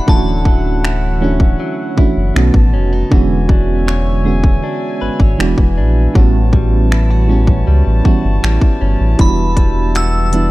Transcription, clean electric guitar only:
0.00 0.15 G3 medium
0.00 0.87 D4 medium
0.00 0.15 F#4 medium
0.08 2.43 D3 medium
0.46 1.59 F#3 medium
0.84 1.97 E4 medium
1.22 2.43 C#4 medium
1.60 3.15 F#3 medium
1.98 2.43 E4 medium
2.36 3.19 B2 medium
2.74 2.93 C#4 medium
2.93 3.19 D#4 medium
3.12 5.39 E3 medium
3.50 4.62 D4 medium
3.88 5.01 C#5 medium
4.25 5.47 G#4 medium
4.64 5.47 D4 medium
5.01 5.21 B4 medium
5.21 5.47 C#5 medium
5.40 7.14 E3 medium
5.78 6.23 D4 medium
6.15 9.19 A2 medium
6.53 7.67 G3 medium
6.91 7.11 E4 medium
7.11 8.04 F#4 medium
7.29 8.80 C#4 medium
7.67 8.43 G3 medium
8.05 9.60 F#4 medium
8.43 9.57 G3 medium
8.81 9.27 C#4 medium
9.19 10.50 E3 medium
9.57 10.50 G3 medium
9.95 10.50 F#4 medium
10.33 10.50 D4 medium

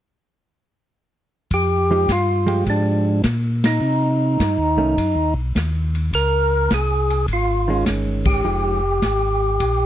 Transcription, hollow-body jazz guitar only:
1.91 2.07 F3 medium
1.91 2.07 G#3 medium
1.91 2.07 D#4 medium
1.91 2.08 G4 medium
2.47 3.20 F3 medium
2.47 3.20 G#3 medium
2.47 3.20 G4 medium
4.78 4.95 D#3 medium
4.78 4.95 A3 medium
4.78 4.95 C#4 medium
7.68 8.41 D#3 medium
7.68 8.41 G#3 medium
7.68 8.42 C#4 medium
8.44 8.80 F3 soft
8.44 8.80 G#3 soft
8.44 8.80 D#4 soft
8.44 8.80 G4 soft

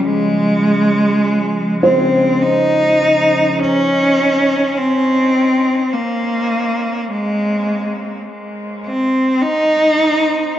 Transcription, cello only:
0.04 1.81 G#3 loud
1.83 2.44 C4 medium
2.42 3.61 D#4 loud
3.59 4.78 C#4 loud
4.77 5.95 C4 medium
5.93 7.10 A#3 medium
7.10 8.25 G#3 medium
8.86 9.43 C4 medium
9.42 10.58 D#4 loud

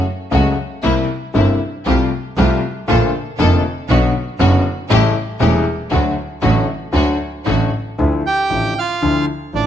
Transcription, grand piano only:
0.31 0.54 C#2 medium
0.31 0.53 C#3 medium
0.31 0.54 F#3 medium
0.31 0.53 A3 medium
0.31 0.54 F#4 medium
0.83 1.05 C2 medium
0.83 1.05 C3 medium
0.83 1.05 G3 medium
0.83 1.05 A#3 medium
0.83 1.05 E4 medium
1.34 1.56 G1 medium
1.34 1.56 G2 medium
1.34 1.56 C3 medium
1.34 1.56 G3 medium
1.34 1.56 A#3 medium
1.34 1.56 E4 medium
1.86 2.08 C2 medium
1.86 2.08 C3 medium
1.86 2.08 G3 medium
1.86 2.08 A3 medium
1.86 2.08 F4 medium
2.38 2.60 C2 medium
2.38 2.60 C3 medium
2.38 2.59 G3 medium
2.38 2.59 A3 medium
2.38 2.59 F4 medium
2.88 3.10 A#1 medium
2.88 3.10 A#2 medium
2.88 3.10 D3 medium
2.88 3.09 A3 medium
2.88 3.10 A#3 medium
2.88 3.10 F4 medium
3.38 3.61 F1 medium
3.38 3.60 F2 medium
3.38 3.60 D3 medium
3.38 3.60 A3 medium
3.38 3.61 A#3 medium
3.38 3.61 F4 medium
3.90 4.11 B1 medium
3.90 4.11 B2 medium
3.90 4.11 D3 medium
3.90 4.11 F#3 medium
3.90 4.11 B3 medium
3.90 4.11 F#4 medium
4.40 4.61 F#1 medium
4.40 4.61 F#2 medium
4.40 4.61 D3 medium
4.40 4.61 F#3 medium
4.40 4.61 B3 medium
4.40 4.61 F#4 medium
4.90 5.12 A1 medium
4.90 5.12 A2 medium
4.90 5.12 C#3 medium
4.90 5.12 G3 medium
4.90 5.12 A3 medium
4.90 5.12 E4 medium
5.40 5.62 E1 medium
5.40 5.62 E2 medium
5.40 5.62 C#3 medium
5.40 5.62 G3 medium
5.40 5.62 A3 medium
5.40 5.62 E4 medium
5.91 6.12 D2 medium
5.91 6.13 D3 medium
5.91 6.12 F#3 medium
5.91 6.13 A3 medium
5.91 6.13 F#4 medium
6.42 6.64 A1 medium
6.42 6.64 A2 medium
6.42 6.63 D3 medium
6.42 6.64 F#3 medium
6.42 6.64 A3 medium
6.42 6.64 F#4 medium
6.93 7.15 D2 medium
6.93 7.15 D3 medium
6.93 7.15 F#3 medium
6.93 7.15 A3 medium
6.93 7.15 F#4 medium
7.45 7.68 A1 medium
7.45 7.68 A2 medium
7.45 7.68 D3 medium
7.45 7.68 F#3 medium
7.45 7.68 A3 medium
7.45 7.68 F#4 medium
7.98 8.20 D2 medium
7.98 8.20 D3 medium
7.98 8.20 F3 medium
7.98 8.20 A3 soft
7.98 8.20 E4 medium
8.50 8.72 A1 soft
8.50 8.72 A2 soft
8.50 8.72 D3 soft
8.50 8.72 F3 soft
8.50 8.72 A3 soft
8.50 8.72 E4 soft
9.02 9.24 D2 medium
9.02 9.24 D3 medium
9.02 9.24 F3 medium
9.02 9.24 A3 medium
9.02 9.24 E4 medium
9.53 9.66 A1 soft
9.53 9.66 A2 soft
9.53 9.66 D3 soft
9.53 9.66 F3 soft
9.53 9.66 A3 soft
9.53 9.66 E4 soft

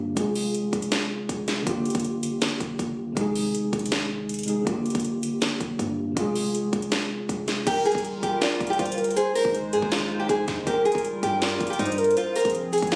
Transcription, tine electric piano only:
0.00 0.11 D3 medium
0.00 0.13 A#3 medium
0.00 0.14 F4 medium
0.00 0.16 G4 medium
0.12 1.61 C3 medium
0.12 1.63 G#3 medium
0.18 1.64 F4 medium
0.18 1.66 G#4 medium
1.62 3.11 D3 medium
1.62 3.13 A#3 medium
1.68 3.14 F4 medium
1.68 3.16 G4 medium
3.12 4.43 C3 medium
3.12 4.45 G#3 medium
3.18 4.46 D#4 medium
3.18 4.47 G#4 medium
4.45 4.65 C3 medium
4.45 4.66 G#3 medium
4.45 4.67 D#4 medium
4.49 4.67 G#4 medium
4.62 6.11 D3 medium
4.62 6.13 A#3 medium
4.68 6.14 F4 medium
4.68 6.16 G4 medium
6.12 7.61 C3 medium
6.12 7.63 G#3 medium
6.18 7.64 F4 medium
6.18 7.66 G#4 loud

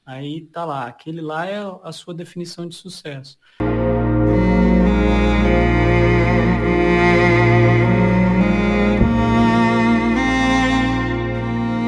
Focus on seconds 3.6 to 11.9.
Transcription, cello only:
4.28 4.88 F#3 medium
4.86 5.46 G#3 medium
5.45 6.63 F3 medium
6.63 7.83 F3 loud
7.82 8.41 F#3 medium
8.40 8.99 G#3 medium
8.98 10.17 A#3 loud
10.16 11.04 C4 loud
11.35 11.88 A#3 loud

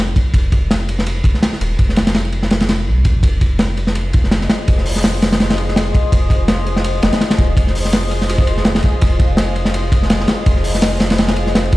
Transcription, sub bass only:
0.00 0.15 F1 loud
0.34 1.23 F1 loud
1.24 1.33 F1 medium
1.61 1.77 D#1 loud
1.79 2.88 F1 loud
2.87 3.13 C2 medium
3.15 3.22 A#1 medium
3.23 4.48 F1 loud
4.68 5.93 F1 medium
6.12 7.01 F1 loud
7.03 7.12 F1 medium
7.38 7.55 D#1 loud
7.57 8.82 F1 loud
9.02 10.27 F1 loud
10.46 11.71 F1 loud

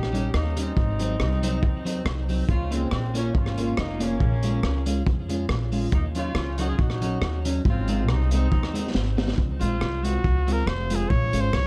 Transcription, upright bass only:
0.00 0.28 A#1 medium
0.34 0.70 D#2 medium
0.77 1.13 G#1 loud
1.20 1.56 C2 loud
1.63 1.99 D#2 medium
2.05 2.42 C2 medium
2.49 2.85 C#2 loud
2.92 3.28 A#1 medium
3.35 3.71 G#1 medium
3.78 4.21 F1 medium
4.21 4.57 A#1 loud
4.63 5.00 C#2 medium
5.07 5.43 F2 medium
5.49 5.86 A#1 medium
5.92 6.29 D#2 loud
6.35 6.72 C#2 medium
6.79 7.15 A#1 medium
7.21 7.58 D#2 medium
7.65 8.08 G#1 loud
8.08 8.45 C2 medium
8.52 8.88 D#2 medium
8.94 9.31 G#1 medium
9.38 9.57 C#2 medium
9.61 9.78 A#1 medium
9.80 10.17 C2 medium
10.24 10.61 C#2 medium
10.66 11.03 F1 medium
11.11 11.30 A#1 loud
11.33 11.50 G#1 medium
11.53 11.67 C2 medium

